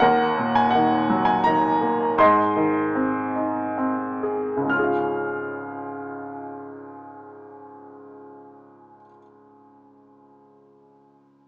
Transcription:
upright piano
0.00 D#2 A#4 F#5
0.38 A#2
0.55 G#5
0.71 F#5
0.75 D#3
1.10 F#3
1.25 G#5
1.44 D#3 A#5
1.81 A#3
2.18 G#2 D#5 C6
2.56 D#3
2.95 C4
3.36 D#4
3.78 C4
4.23 G#4
4.57 C#2
4.62 G#2
4.67 C#4 F6
4.73 F4
4.79 G#4
4.84 F5

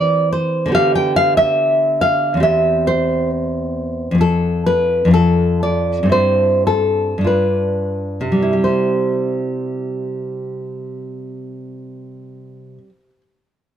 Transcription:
nylon-string guitar
Already playing: E3 C4 G4 D5
0.33 C5
0.66 D3 B3
0.72 G4 F5
0.95 G5
1.16 F5
1.37 E5
2.01 F5
2.34 E2 C4
2.40 G4 E5
2.87 C5
4.11 F2 C4
4.18 F4 A4
4.66 B4
5.05 F2 D4
5.11 F4 A4
5.63 D5
6.03 G2 C4
6.09 E4 C5
6.67 A4
7.18 G2 D4
7.24 F4 B4
8.21 C3
8.32 G3
8.42 E4
8.53 G4
8.64 C5

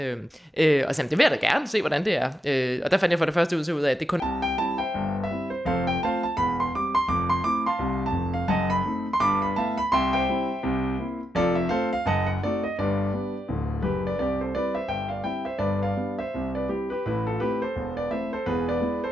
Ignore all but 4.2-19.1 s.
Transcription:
grand piano
4.22 C2 C3 A5
4.42 G5
4.57 G3 C4 E4 A5
4.78 C5 E5 G5
4.94 G1 G2
5.23 E5
5.30 G3 C4 E4
5.50 C5
5.65 F1 F2 A4 C5 F5
5.87 G5
6.03 A3 C4 F4 C5 F5 A5
6.23 A5
6.37 E1 E2 B5
6.60 C6
6.75 G3 C4 G4 D6
6.95 C6
7.08 F1 F2 D6
7.30 C6
7.44 A3 C4 E4 D6
7.66 F5 A5 C6
7.79 C2 C3
8.06 A5
8.12 F1 F2
8.34 F5
8.48 F#1 F#2 D#5 F#5 A5
8.70 B5
8.86 A3 C4 D#4
9.13 C6
9.20 G1 G2 A5 B5 D6
9.42 B5
9.56 A3 B3 E4 E5 F5 A5
9.77 B5
9.92 C2 C3 E5 G5 C6
10.13 C5 E5 G5
10.29 G3 C4 E4
10.63 C2 C3
10.98 A#3 C4 E4
11.35 F1 F2 F4 A4 D5
11.55 E5
11.69 A3 C4 F4 A4 C5 F5
11.93 F5
12.06 F#1 F#2 D#5 F#5 A5
12.26 F#5
12.42 A3 C4 D#4 F#4 A4 D5
12.64 D#5
12.78 G1 G2 G4 B4 D5
13.13 G3 B3 D4
13.48 D1 D2
13.82 F#1 F#2 G4 B4
14.07 B4 D5
14.19 C2 C3 G4 D5
14.41 A4 C5
14.55 G3 C4 E4 B4 D5
14.75 C5 E5
14.88 G1 G2 E5 G5
15.09 D5 F5
15.24 G3 C4 E4 E5 G5
15.45 C5 E5
15.58 G1 G2 B4 D5
15.83 D5 F5
15.97 G3 B3 D4
16.19 C5 E5
16.34 C2 C3
16.55 B4 D5
16.69 G3 C4 E4 G4
16.90 G4 B4
17.06 A1 A2 E4 B4
17.27 F4 A4
17.40 A3 C4 E4 G4 B4
17.62 A4 C5
17.76 E1 E2
17.97 B4 D5
18.10 A3 C4 E4 C5 E5
18.33 A4 C5
18.46 E1 E2 G#4 B4
18.69 B4 D5
18.81 G#3 B3 E4
19.04 A4 C5

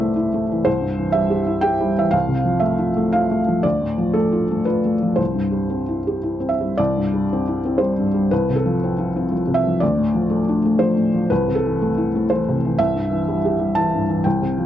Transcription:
felt piano
Already playing: C2 C3 E3 E4 B4 C5 D5 E5
0.00 A3
0.16 E4
0.34 A3
0.52 E3
0.65 C2 C5
0.81 G2
0.98 E3
1.12 G3 E5
1.30 G4
1.46 E4
1.61 G4 G5
1.81 G3
1.98 E3 E5
2.11 C2 F5
2.29 C3
2.45 F3
2.60 A3 E5
2.79 F4
2.97 A3
3.13 F4 F5
3.31 A3
3.48 F3
3.63 D2 D5
3.82 A2
3.98 F3
4.13 A3 A4
4.33 F4
4.51 A3
4.65 F4 B4
4.85 A3
5.02 F3
5.16 C2 C5
5.35 G2
5.52 G3
5.70 C4
5.89 E4
6.07 G4
6.23 E4
6.40 C4
6.49 E5
6.61 G3
6.78 C2 D5
6.97 G2
7.14 G3
7.33 C4
7.48 E4
7.65 C4
7.78 G3 C5
7.98 G2
8.14 G3
8.31 C2 B4
8.50 C3
8.56 A4
8.66 F3
8.84 C4
8.98 F4
9.16 C4
9.32 F3
9.47 C3
9.54 E5
9.67 F3
9.80 D2 D5
9.98 A2
10.14 F3
10.30 A3
10.49 D4
10.65 A3
10.79 F3 C5
10.98 A2
11.14 F3
11.30 C2 B4
11.48 C3
11.55 A4
11.66 E3
11.82 A3
11.98 E4
12.15 A3
12.30 E3 C5
12.49 C3
12.65 E3
12.79 C2 E5
12.95 G2
13.11 E3
13.28 G3
13.45 G4
13.59 G3
13.75 E3 A5
13.95 G2
14.09 E3
14.24 C2 G5
14.42 C3
14.58 F3

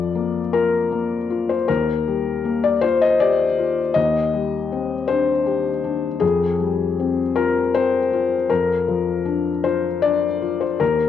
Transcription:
felt piano
Already playing: F2 F3 D5
0.15 A#3
0.53 F4 A#4
0.92 A#3
1.30 F4
1.49 C5
1.68 D#2 A#4
2.07 G3
2.45 A#3
2.64 D5
2.81 F4 C5
3.01 D#5
3.20 G4 D5
3.59 F4
3.94 D#2 D#5
4.34 G3
4.72 C4
5.08 D4 C5
5.46 G4
5.84 D4
6.20 F2 G#4
6.60 G3
6.99 C4
7.36 F4 A#4
7.75 C4 C5
8.13 F4
8.50 F2 A#4
8.88 F3
9.26 D4
9.64 F4 C5
10.02 D4 D5
10.42 F4
10.61 C5
10.80 D#2 A#4

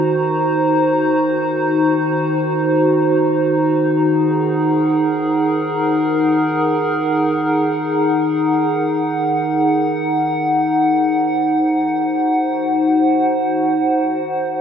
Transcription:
ambient pad
Already playing: D#3 D#4 F#4 C5 A#5
3.88 G#4
3.95 A#4
3.99 F#5
10.83 C5
11.82 F#4

